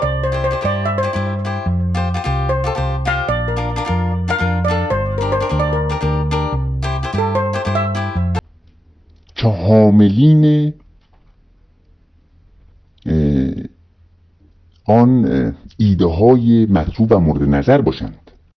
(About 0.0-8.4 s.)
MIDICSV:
0, 0, Header, 1, 4, 480
1, 0, Start_track
1, 0, Tempo, 406504
1, 32, Time_signature, 4, 2, 24, 8
1, 9907, End_track
2, 0, Start_track
2, 0, Title_t, "Steel pan"
2, 0, Program_c, 0, 114
2, 24, Note_on_c, 0, 74, 87
2, 276, Note_off_c, 0, 74, 0
2, 278, Note_on_c, 0, 72, 72
2, 507, Note_off_c, 0, 72, 0
2, 521, Note_on_c, 0, 72, 81
2, 764, Note_off_c, 0, 72, 0
2, 769, Note_on_c, 0, 74, 85
2, 1008, Note_off_c, 0, 74, 0
2, 1009, Note_on_c, 0, 76, 85
2, 1159, Note_on_c, 0, 72, 85
2, 1166, Note_off_c, 0, 76, 0
2, 2309, Note_off_c, 0, 72, 0
2, 2943, Note_on_c, 0, 72, 80
2, 3631, Note_on_c, 0, 77, 98
2, 3670, Note_off_c, 0, 72, 0
2, 3880, Note_off_c, 0, 77, 0
2, 3880, Note_on_c, 0, 74, 93
2, 4108, Note_on_c, 0, 70, 59
2, 4124, Note_off_c, 0, 74, 0
2, 4334, Note_off_c, 0, 70, 0
2, 5082, Note_on_c, 0, 77, 110
2, 5486, Note_on_c, 0, 74, 83
2, 5490, Note_off_c, 0, 77, 0
2, 5791, Note_on_c, 0, 72, 89
2, 5809, Note_off_c, 0, 74, 0
2, 6116, Note_on_c, 0, 70, 69
2, 6122, Note_off_c, 0, 72, 0
2, 6279, Note_off_c, 0, 70, 0
2, 6284, Note_on_c, 0, 72, 88
2, 6608, Note_off_c, 0, 72, 0
2, 6608, Note_on_c, 0, 74, 84
2, 6676, Note_off_c, 0, 74, 0
2, 6764, Note_on_c, 0, 70, 74
2, 7205, Note_off_c, 0, 70, 0
2, 8482, Note_on_c, 0, 69, 79
2, 8681, Note_on_c, 0, 72, 88
2, 8682, Note_off_c, 0, 69, 0
2, 9155, Note_on_c, 0, 76, 94
2, 9172, Note_off_c, 0, 72, 0
2, 9600, Note_off_c, 0, 76, 0
2, 9907, End_track
3, 0, Start_track
3, 0, Title_t, "Cavaquinho"
3, 0, Program_c, 1, 24
3, 377, Note_on_c, 1, 64, 72
3, 388, Note_on_c, 1, 67, 62
3, 405, Note_on_c, 1, 72, 76
3, 528, Note_off_c, 1, 64, 0
3, 533, Note_off_c, 1, 67, 0
3, 541, Note_off_c, 1, 72, 0
3, 598, Note_on_c, 1, 64, 66
3, 610, Note_on_c, 1, 67, 63
3, 626, Note_on_c, 1, 72, 73
3, 687, Note_off_c, 1, 64, 0
3, 693, Note_off_c, 1, 67, 0
3, 701, Note_off_c, 1, 72, 0
3, 721, Note_on_c, 1, 64, 63
3, 732, Note_on_c, 1, 67, 60
3, 739, Note_on_c, 1, 72, 67
3, 1027, Note_off_c, 1, 64, 0
3, 1033, Note_off_c, 1, 67, 0
3, 1036, Note_off_c, 1, 72, 0
3, 1215, Note_on_c, 1, 64, 72
3, 1222, Note_on_c, 1, 67, 63
3, 1232, Note_on_c, 1, 72, 76
3, 1299, Note_off_c, 1, 64, 0
3, 1303, Note_off_c, 1, 67, 0
3, 1308, Note_off_c, 1, 72, 0
3, 1335, Note_on_c, 1, 64, 69
3, 1349, Note_on_c, 1, 67, 62
3, 1369, Note_on_c, 1, 72, 79
3, 1562, Note_off_c, 1, 64, 0
3, 1569, Note_off_c, 1, 67, 0
3, 1579, Note_off_c, 1, 72, 0
3, 1709, Note_on_c, 1, 64, 75
3, 1723, Note_on_c, 1, 67, 66
3, 1730, Note_on_c, 1, 72, 67
3, 1952, Note_off_c, 1, 64, 0
3, 1959, Note_off_c, 1, 67, 0
3, 1960, Note_off_c, 1, 72, 0
3, 2297, Note_on_c, 1, 65, 82
3, 2306, Note_on_c, 1, 67, 72
3, 2325, Note_on_c, 1, 72, 91
3, 2448, Note_off_c, 1, 65, 0
3, 2453, Note_off_c, 1, 67, 0
3, 2462, Note_off_c, 1, 72, 0
3, 2530, Note_on_c, 1, 65, 80
3, 2542, Note_on_c, 1, 67, 70
3, 2558, Note_on_c, 1, 72, 92
3, 2614, Note_off_c, 1, 65, 0
3, 2620, Note_off_c, 1, 67, 0
3, 2628, Note_off_c, 1, 72, 0
3, 2644, Note_on_c, 1, 65, 80
3, 2659, Note_on_c, 1, 67, 74
3, 2666, Note_on_c, 1, 72, 78
3, 2949, Note_off_c, 1, 65, 0
3, 2957, Note_off_c, 1, 67, 0
3, 2960, Note_off_c, 1, 72, 0
3, 3115, Note_on_c, 1, 65, 74
3, 3130, Note_on_c, 1, 67, 67
3, 3146, Note_on_c, 1, 69, 79
3, 3210, Note_off_c, 1, 65, 0
3, 3217, Note_off_c, 1, 67, 0
3, 3225, Note_off_c, 1, 69, 0
3, 3246, Note_on_c, 1, 65, 74
3, 3260, Note_on_c, 1, 67, 61
3, 3276, Note_on_c, 1, 72, 82
3, 3478, Note_off_c, 1, 65, 0
3, 3485, Note_off_c, 1, 67, 0
3, 3493, Note_off_c, 1, 72, 0
3, 3605, Note_on_c, 1, 65, 80
3, 3614, Note_on_c, 1, 67, 69
3, 3625, Note_on_c, 1, 72, 84
3, 3860, Note_off_c, 1, 65, 0
3, 3864, Note_off_c, 1, 67, 0
3, 3870, Note_off_c, 1, 72, 0
3, 4209, Note_on_c, 1, 62, 70
3, 4215, Note_on_c, 1, 65, 65
3, 4228, Note_on_c, 1, 70, 79
3, 4364, Note_off_c, 1, 62, 0
3, 4367, Note_off_c, 1, 65, 0
3, 4374, Note_off_c, 1, 70, 0
3, 4442, Note_on_c, 1, 62, 85
3, 4456, Note_on_c, 1, 65, 68
3, 4464, Note_on_c, 1, 70, 96
3, 4529, Note_off_c, 1, 62, 0
3, 4537, Note_off_c, 1, 65, 0
3, 4541, Note_off_c, 1, 70, 0
3, 4545, Note_on_c, 1, 62, 76
3, 4558, Note_on_c, 1, 65, 70
3, 4575, Note_on_c, 1, 70, 85
3, 4859, Note_off_c, 1, 62, 0
3, 4866, Note_off_c, 1, 65, 0
3, 4875, Note_off_c, 1, 70, 0
3, 5052, Note_on_c, 1, 62, 73
3, 5060, Note_on_c, 1, 65, 73
3, 5074, Note_on_c, 1, 70, 76
3, 5138, Note_off_c, 1, 62, 0
3, 5142, Note_off_c, 1, 65, 0
3, 5149, Note_off_c, 1, 70, 0
3, 5178, Note_on_c, 1, 62, 73
3, 5188, Note_on_c, 1, 65, 68
3, 5199, Note_on_c, 1, 70, 75
3, 5403, Note_off_c, 1, 62, 0
3, 5410, Note_off_c, 1, 65, 0
3, 5412, Note_off_c, 1, 70, 0
3, 5529, Note_on_c, 1, 62, 76
3, 5547, Note_on_c, 1, 65, 68
3, 5558, Note_on_c, 1, 69, 86
3, 5781, Note_off_c, 1, 62, 0
3, 5790, Note_off_c, 1, 65, 0
3, 5796, Note_off_c, 1, 69, 0
3, 6149, Note_on_c, 1, 62, 70
3, 6162, Note_on_c, 1, 67, 62
3, 6171, Note_on_c, 1, 70, 70
3, 6294, Note_off_c, 1, 62, 0
3, 6301, Note_off_c, 1, 67, 0
3, 6302, Note_off_c, 1, 70, 0
3, 6382, Note_on_c, 1, 62, 64
3, 6390, Note_on_c, 1, 67, 64
3, 6404, Note_on_c, 1, 70, 80
3, 6459, Note_off_c, 1, 62, 0
3, 6463, Note_off_c, 1, 67, 0
3, 6470, Note_off_c, 1, 70, 0
3, 6487, Note_on_c, 1, 62, 64
3, 6499, Note_on_c, 1, 67, 59
3, 6505, Note_on_c, 1, 70, 71
3, 6790, Note_off_c, 1, 62, 0
3, 6796, Note_off_c, 1, 67, 0
3, 6799, Note_off_c, 1, 70, 0
3, 6960, Note_on_c, 1, 62, 73
3, 6971, Note_on_c, 1, 67, 67
3, 6987, Note_on_c, 1, 70, 86
3, 7052, Note_off_c, 1, 62, 0
3, 7057, Note_off_c, 1, 67, 0
3, 7065, Note_off_c, 1, 70, 0
3, 7092, Note_on_c, 1, 62, 74
3, 7104, Note_on_c, 1, 67, 67
3, 7113, Note_on_c, 1, 70, 71
3, 7320, Note_off_c, 1, 62, 0
3, 7327, Note_off_c, 1, 67, 0
3, 7329, Note_off_c, 1, 70, 0
3, 7453, Note_on_c, 1, 62, 93
3, 7462, Note_on_c, 1, 67, 73
3, 7470, Note_on_c, 1, 70, 96
3, 7703, Note_off_c, 1, 62, 0
3, 7705, Note_off_c, 1, 67, 0
3, 7711, Note_off_c, 1, 70, 0
3, 8059, Note_on_c, 1, 64, 86
3, 8071, Note_on_c, 1, 67, 81
3, 8079, Note_on_c, 1, 72, 98
3, 8208, Note_off_c, 1, 64, 0
3, 8214, Note_off_c, 1, 67, 0
3, 8218, Note_off_c, 1, 72, 0
3, 8300, Note_on_c, 1, 64, 74
3, 8311, Note_on_c, 1, 67, 65
3, 8319, Note_on_c, 1, 72, 77
3, 8378, Note_off_c, 1, 64, 0
3, 8383, Note_off_c, 1, 67, 0
3, 8387, Note_off_c, 1, 72, 0
3, 8415, Note_on_c, 1, 64, 68
3, 8424, Note_on_c, 1, 67, 58
3, 8437, Note_on_c, 1, 72, 73
3, 8714, Note_off_c, 1, 64, 0
3, 8718, Note_off_c, 1, 67, 0
3, 8725, Note_off_c, 1, 72, 0
3, 8894, Note_on_c, 1, 64, 75
3, 8905, Note_on_c, 1, 67, 71
3, 8920, Note_on_c, 1, 72, 89
3, 8979, Note_off_c, 1, 64, 0
3, 8984, Note_off_c, 1, 67, 0
3, 8992, Note_off_c, 1, 72, 0
3, 9031, Note_on_c, 1, 64, 76
3, 9038, Note_on_c, 1, 67, 67
3, 9055, Note_on_c, 1, 72, 83
3, 9250, Note_off_c, 1, 64, 0
3, 9253, Note_off_c, 1, 67, 0
3, 9261, Note_off_c, 1, 72, 0
3, 9384, Note_on_c, 1, 64, 76
3, 9398, Note_on_c, 1, 67, 72
3, 9409, Note_on_c, 1, 72, 86
3, 9629, Note_off_c, 1, 64, 0
3, 9636, Note_off_c, 1, 67, 0
3, 9641, Note_off_c, 1, 72, 0
3, 9856, Note_on_c, 1, 65, 71
3, 9867, Note_on_c, 1, 69, 67
3, 9907, Note_off_c, 1, 65, 0
3, 9907, Note_off_c, 1, 69, 0
3, 9907, End_track
4, 0, Start_track
4, 0, Title_t, "Fingered electric bass"
4, 0, Program_c, 2, 33
4, 33, Note_on_c, 2, 36, 82
4, 631, Note_off_c, 2, 36, 0
4, 759, Note_on_c, 2, 43, 73
4, 1259, Note_off_c, 2, 43, 0
4, 1362, Note_on_c, 2, 43, 76
4, 1855, Note_off_c, 2, 43, 0
4, 1959, Note_on_c, 2, 41, 90
4, 2555, Note_off_c, 2, 41, 0
4, 2672, Note_on_c, 2, 36, 77
4, 3175, Note_off_c, 2, 36, 0
4, 3281, Note_on_c, 2, 36, 79
4, 3774, Note_off_c, 2, 36, 0
4, 3878, Note_on_c, 2, 34, 90
4, 4474, Note_off_c, 2, 34, 0
4, 4595, Note_on_c, 2, 41, 79
4, 5097, Note_off_c, 2, 41, 0
4, 5206, Note_on_c, 2, 41, 78
4, 5697, Note_off_c, 2, 41, 0
4, 5799, Note_on_c, 2, 31, 90
4, 6395, Note_off_c, 2, 31, 0
4, 6512, Note_on_c, 2, 38, 73
4, 7015, Note_off_c, 2, 38, 0
4, 7114, Note_on_c, 2, 38, 80
4, 7610, Note_off_c, 2, 38, 0
4, 7703, Note_on_c, 2, 36, 85
4, 8305, Note_off_c, 2, 36, 0
4, 8425, Note_on_c, 2, 43, 74
4, 8931, Note_off_c, 2, 43, 0
4, 9049, Note_on_c, 2, 43, 76
4, 9539, Note_off_c, 2, 43, 0
4, 9627, Note_on_c, 2, 41, 78
4, 9907, Note_off_c, 2, 41, 0
4, 9907, End_track
0, 0, End_of_file